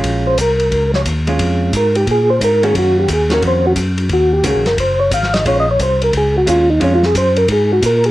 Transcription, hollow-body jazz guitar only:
X:1
M:4/4
L:1/8
Q:"Swing" 1/4=177
K:Bbm
V:1 name="Hollow-body jazz guitar"
[A,DF]2 z4 z [A,DF]- | [A,DF]2 z4 z [E,B,DG]- | [E,B,DG]2 z [E,B,DG]3 z2 | z2 [E,B,DG] z4 z |
[A,DF] z4 z [A,DF] z | [A,DF] z6 z |]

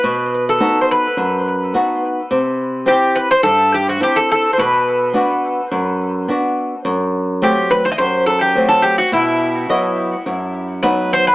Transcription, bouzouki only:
X:1
M:4/4
L:1/16
Q:1/4=106
K:Bphr
V:1 name="Bouzouki"
B3 A2- A/2 c/2 B8 z2 | z4 G2 B c A2 G F G A A3/2 c/2 | B8 z8 | z4 G2 B c/2 ^d/2 c2 A G2 A G F |
E12 B2 c B |]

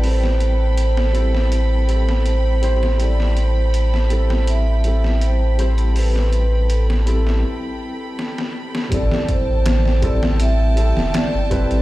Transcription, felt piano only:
X:1
M:4/4
L:1/8
Q:1/4=81
K:Am
V:1 name="Felt piano"
[G,CEA]3 [G,CEA]2 [G,CEA]2 [G,CEc] | [G,CEA]3 [G,CEA]2 [G,CEA]2 [G,CEc] | [G,CEA]3 [G,CEA] z4 | [G,CEA]3 [G,CEA]2 [G,CEA]2 [G,CEB] |]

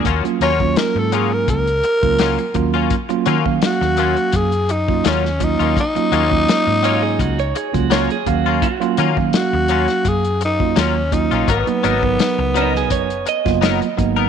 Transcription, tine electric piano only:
X:1
M:4/4
L:1/16
Q:"Swing 16ths" 1/4=84
K:Ebm
V:1 name="Tine electric piano"
z [G,B,DF] z [G,B,DF]6 z2 [G,B,DF]2 z [G,B,DF]2 | z [G,B,DF] z [G,B,Df]6 z2 [G,B,DF]2 z [G,B,DF]2 | z [G,B,DF] z [G,B,DF]6 z2 [G,B,DF]2 z [G,B,Df]2 | z [G,B,DF] z [G,B,Df]6 z2 [G,B,DF]2 z [G,B,DF]2 |
z [G,B,CE] z [G,CEB]6 z2 [G,B,CF]2 z [G,B,CE]2 |]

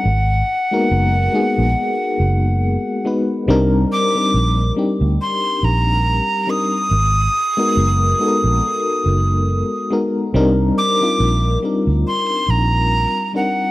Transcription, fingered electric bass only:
X:1
M:4/4
L:1/16
Q:"Swing 16ths" 1/4=70
K:Ablyd
V:1 name="Fingered electric bass" clef=bass
A,,,2 z2 _G,,,2 z B,,, z2 G,,,3 z3 | C,,2 z2 B,,,2 z D,, z2 B,,,3 z3 | A,,,2 z2 _G,,,2 z B,,, z2 G,,,3 z3 | C,,2 z2 B,,,2 z D,, z2 B,,,3 z3 |]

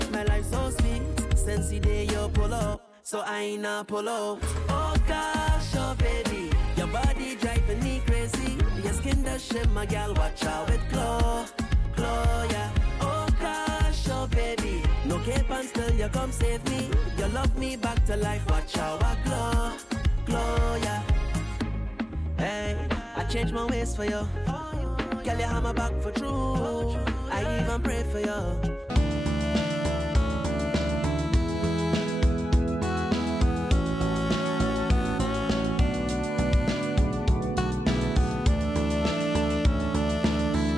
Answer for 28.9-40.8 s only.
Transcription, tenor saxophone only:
X:1
M:4/4
L:1/8
Q:1/4=101
K:Dlyd
V:1 name="Tenor saxophone"
D4 C D2 E | E4 z F E B, | C4 B, C2 D | D4 z F E B, |
D4 C D2 E |]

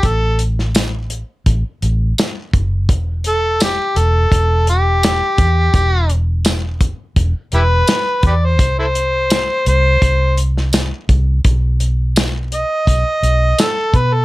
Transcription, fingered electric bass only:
X:1
M:4/4
L:1/16
Q:1/4=84
K:Em
V:1 name="Fingered electric bass" clef=bass
A,,,8 A,,, z A,,,2 z2 F,,,2 | E,,,6 E,,,2 E,,,6 E,,2 | E,,,8 E,,, z E,,,2 z2 E,,2 | C,,6 C,,2 C,,6 C,,2 |
B,,,8 B,,, z B,,,2 z2 B,,2 |]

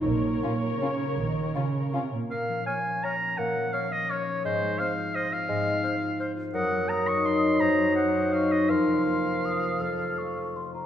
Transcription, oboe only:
X:1
M:3/4
L:1/8
Q:1/4=165
K:Bbm
V:1 name="Oboe"
z6 | z6 | f2 a2 b2 | g2 f e d2 |
c2 f2 e f- | f4- f z | g2 b d' c'2 | b2 g2 f e |
f6- | f4 z2 |]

